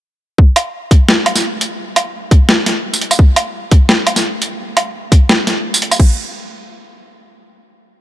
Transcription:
0.38 kick loud
0.56 closed hi-hat medium
0.56 low woodblock medium
0.91 kick loud
0.91 closed hi-hat medium
1.09 snare loud
1.26 closed hi-hat medium
1.26 low woodblock medium
1.36 snare soft
1.36 tambourine medium
1.61 closed hi-hat medium
1.61 tambourine soft
1.96 closed hi-hat medium
1.96 low woodblock medium
2.31 kick loud
2.31 closed hi-hat medium
2.49 snare loud
2.66 snare soft
2.66 closed hi-hat medium
2.94 tambourine medium
3.02 closed hi-hat medium
3.11 tambourine medium
3.11 low woodblock medium
3.19 kick loud
3.36 closed hi-hat medium
3.36 low woodblock medium
3.71 kick loud
3.71 closed hi-hat medium
3.89 snare loud
4.07 closed hi-hat medium
4.07 low woodblock medium
4.16 snare soft
4.16 tambourine medium
4.42 closed hi-hat medium
4.42 tambourine soft
4.77 closed hi-hat medium
4.77 low woodblock medium
5.12 kick loud
5.12 closed hi-hat medium
5.29 snare loud
5.47 snare soft
5.47 closed hi-hat medium
5.74 tambourine medium
5.82 closed hi-hat medium
5.91 tambourine medium
5.91 low woodblock medium
6.00 kick loud
6.00 crash medium

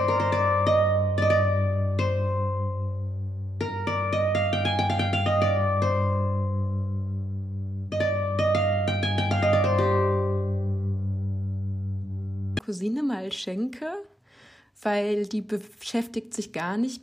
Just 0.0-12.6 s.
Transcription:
0.00 3.71 G2 medium
0.00 0.19 C5 medium
0.00 0.32 D5 medium
0.08 1.21 A#4 medium
0.20 1.25 C5 medium
0.32 0.73 D5 medium
0.67 1.22 D#5 medium
1.18 1.28 D5 medium
1.22 1.36 D#5 medium
1.30 2.29 D5 medium
1.99 3.04 C5 medium
3.61 4.74 A#4 medium
3.72 7.92 G2 medium
3.87 4.18 D5 medium
4.12 5.08 D#5 medium
4.35 4.89 F5 medium
4.53 4.71 G5 medium
4.65 4.85 G#5 medium
4.79 4.99 G5 medium
4.90 5.12 F5 medium
4.99 5.82 G5 medium
5.13 6.02 F5 medium
5.26 5.48 D#5 medium
5.42 6.40 D5 medium
5.82 7.05 C5 medium
7.92 12.08 G2 medium
7.92 8.06 D#5 medium
8.00 8.45 D5 medium
8.39 9.34 D#5 medium
8.55 9.31 F5 medium
8.88 9.09 G5 medium
9.03 9.24 G#5 medium
9.18 10.01 G5 medium
9.31 10.20 F5 medium
9.42 9.59 D#5 medium
9.53 10.52 D5 medium
9.64 10.69 C5 medium
9.78 11.04 G4 medium
12.08 12.59 G2 medium

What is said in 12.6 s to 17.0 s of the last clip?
Cousine mal schenke, weil die beschäftigt sich gar nicht